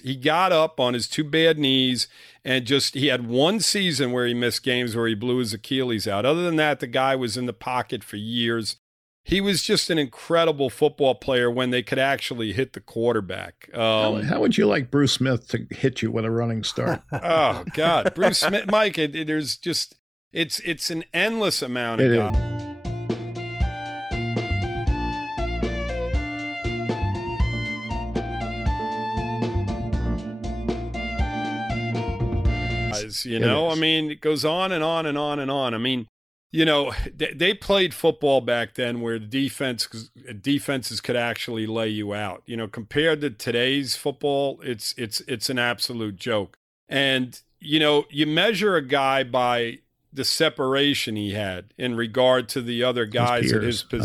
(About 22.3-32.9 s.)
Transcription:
22.34 upright bass A#1, twelve-string acoustic guitar D4, kick, closed hi-hat
22.59 closed hi-hat
22.85 upright bass A#1, twelve-string acoustic guitar F4, closed hi-hat
23.09 twelve-string acoustic guitar F4, snare, closed hi-hat
23.35 twelve-string acoustic guitar F4, violin F5, closed hi-hat
23.60 twelve-string acoustic guitar D4, violin G5, kick, closed hi-hat
23.85 closed hi-hat
24.11 upright bass A#2, twelve-string acoustic guitar F4, violin F5, snare, closed hi-hat
24.36 twelve-string acoustic guitar F4, violin F5, snare, closed hi-hat
24.50 upright bass G2
24.62 upright bass A#1, twelve-string acoustic guitar F4, violin G5, closed hi-hat
24.75 upright bass A#1
24.87 upright bass A#1, twelve-string acoustic guitar D4, violin A5, kick, closed hi-hat
25.12 closed hi-hat
25.37 upright bass A#1, twelve-string acoustic guitar F4, violin F5, closed hi-hat
25.63 twelve-string acoustic guitar F4, violin D5, snare, closed hi-hat
25.88 twelve-string acoustic guitar F4, violin C5, closed hi-hat
26.13 twelve-string acoustic guitar D4, violin F5, kick, closed hi-hat
26.39 closed hi-hat
26.64 upright bass A#2, twelve-string acoustic guitar F4, snare, closed hi-hat
26.89 twelve-string acoustic guitar F4, violin A5, snare, closed hi-hat
27.02 upright bass G2
27.15 upright bass A#1, twelve-string acoustic guitar F4, violin A#5, closed hi-hat
27.27 upright bass A#1
27.40 upright bass A#1, twelve-string acoustic guitar D4, violin C6, kick, closed hi-hat
27.53 tine electric piano A#2 A3 D5
27.65 closed hi-hat
27.90 upright bass A#1, twelve-string acoustic guitar F4, violin A#5, closed hi-hat
28.15 twelve-string acoustic guitar F4, violin G5, snare, closed hi-hat
28.41 tine electric piano A#2 A3 D5, twelve-string acoustic guitar F4, violin F5, closed hi-hat
28.66 twelve-string acoustic guitar D4, violin A5, kick, closed hi-hat
28.80 tine electric piano A#2 A3 A4
28.91 closed hi-hat
29.17 upright bass A#2, twelve-string acoustic guitar F4, closed hi-hat
29.42 twelve-string acoustic guitar F4, snare, closed hi-hat
29.54 upright bass G2
29.67 upright bass A#1, tine electric piano A#2 A3 D5, twelve-string acoustic guitar F4, snare, closed hi-hat
29.80 upright bass A#1
29.92 upright bass A#1, twelve-string acoustic guitar D4, kick, closed hi-hat
30.06 tine electric piano A#2 A3 D5
30.18 closed hi-hat
30.43 upright bass A#1, twelve-string acoustic guitar F4, closed hi-hat
30.68 twelve-string acoustic guitar F4, snare, closed hi-hat
30.94 tine electric piano A#2 A3 D5, twelve-string acoustic guitar F4, violin F5, closed hi-hat
31.19 twelve-string acoustic guitar D4, violin G5, kick, closed hi-hat
31.32 tine electric piano A#2 A3 D5
31.44 snare, closed hi-hat
31.69 upright bass A#2, twelve-string acoustic guitar F4, violin F5, closed hi-hat
31.94 twelve-string acoustic guitar F4, violin A#4, snare
32.08 upright bass G2
32.20 upright bass A#1, tine electric piano A#2 A3 D5, twelve-string acoustic guitar F4, mid tom
32.32 upright bass A#1, floor tom
32.45 upright bass A#1, tine electric piano A#2 A3 D5, twelve-string acoustic guitar D4, violin F5, kick, crash
32.69 tine electric piano A#2 A3 D5, twelve-string acoustic guitar F4, closed hi-hat

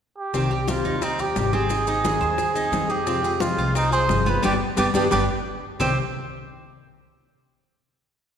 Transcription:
0.18 muted trumpet G4
0.34 upright bass C2, nylon-string guitar C3 D#3 G3 C4 G4, cuban tres C4, high bongo, high conga, maracas
0.50 nylon-string guitar G3 C4 G4, cuban tres G4, high bongo, high conga
0.68 nylon-string guitar C3 D#3 G3 C4 G4, muted trumpet F4, high bongo, high conga, maracas
0.85 upright bass D#2, cuban tres D#4, high bongo, maracas
1.01 cuban tres C4, muted trumpet D#4, muted nylon-string guitar stroke, high bongo, high conga, maracas
1.19 nylon-string guitar G3 C4 G4, cuban tres G4, muted trumpet G4, high bongo, high conga, maracas
1.36 upright bass G#1, nylon-string guitar C3 D#3 G3 C4 G4, high bongo, low bongo, high conga, maracas
1.53 nylon-string guitar G3 C4 G4, cuban tres C4, muted trumpet G#4, high conga, maracas
1.69 nylon-string guitar D#3 G#3 C4 D#4 G#4, high bongo, high conga, maracas
1.87 nylon-string guitar C4 D#4 G#4, cuban tres D#4, high bongo, high conga, maracas
2.04 nylon-string guitar D#3 G#3 C4 D#4 G#4, cuban tres G#4, high bongo, high conga, maracas
2.20 upright bass D#2, cuban tres C5, high bongo, high conga, maracas
2.38 muted nylon-string guitar stroke, high bongo, high conga, maracas
2.54 nylon-string guitar C4 D#4 G#4, cuban tres D#4, high conga, maracas
2.72 upright bass F2, nylon-string guitar D#3 G#3 C4 D#4 G#4, high bongo, low bongo, high conga, maracas
2.89 nylon-string guitar C4 D#4 G#4, muted trumpet G4, cuban tres G#4, high bongo, high conga, maracas
3.06 nylon-string guitar C3 F3 G#3 C4 F4, cuban tres C4, high bongo, high conga, maracas
3.23 nylon-string guitar G#3 C4 F4, cuban tres G#4, high bongo, high conga, maracas
3.39 nylon-string guitar C3 F3 G#3 C4 F4, muted trumpet F4, high bongo, high conga, maracas
3.58 upright bass C2, cuban tres F4, high bongo, maracas
3.74 cuban tres C4, muted trumpet D#4, muted nylon-string guitar stroke, high bongo, high conga, maracas
3.91 nylon-string guitar G#3 C4 F4, cuban tres G#4, muted trumpet C5, high bongo, high conga, maracas
4.07 upright bass G1, nylon-string guitar C3 F3 G#3 C4 F4, high bongo, low bongo, high conga, maracas
4.25 nylon-string guitar G#3 C4 F4, cuban tres B3, high conga, maracas
4.29 muted trumpet B4
4.42 upright bass G1, nylon-string guitar G3 B3 D4, cuban tres B3 D4 G4, muted trumpet G4, low bongo, high conga, maracas
4.76 upright bass G1, nylon-string guitar G3 B3 D4, cuban tres B3 D4 G4, muted trumpet G4, low bongo, high conga, maracas
4.94 upright bass G1, nylon-string guitar G3 B3 D4, cuban tres B3 D4 G4, muted trumpet G4, low bongo, high conga, maracas
5.10 upright bass G1, nylon-string guitar G3 B3 D4, cuban tres B3 D4 G4, muted trumpet G4, low bongo, high conga, maracas
5.79 upright bass C2, nylon-string guitar C3 D#3 G3 C4 G4, cuban tres C4 G4 C5, muted trumpet G4, low bongo, low conga, maracas

